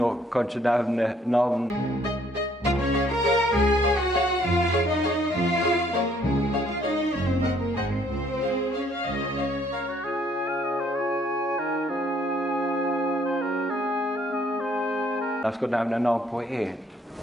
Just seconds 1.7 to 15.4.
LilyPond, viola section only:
\new Staff \with { instrumentName = "Viola section" } { \time 3/4 \key des \major \tempo 4 = 196 r4 <aes' ees''>4 <aes' ees''>4 | r4 <aes' des''>4 <aes' des''>4 | r4 <aes' des''>4 <aes' des''>4 | r4 <aes' des''>4 <aes' des''>4 |
r4 <aes' des''>4 <aes' des''>4 | r4 <aes' des''>4 <aes' des''>4 | r4 <bes' ees''>4 <c'' ees''>4 | r4 aes'4. f''8 |
ees''4 des''2 | r2. | r2. | r2. |
r2. | r2. | r2. | }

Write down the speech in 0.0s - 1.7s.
å kanskje nevne navn,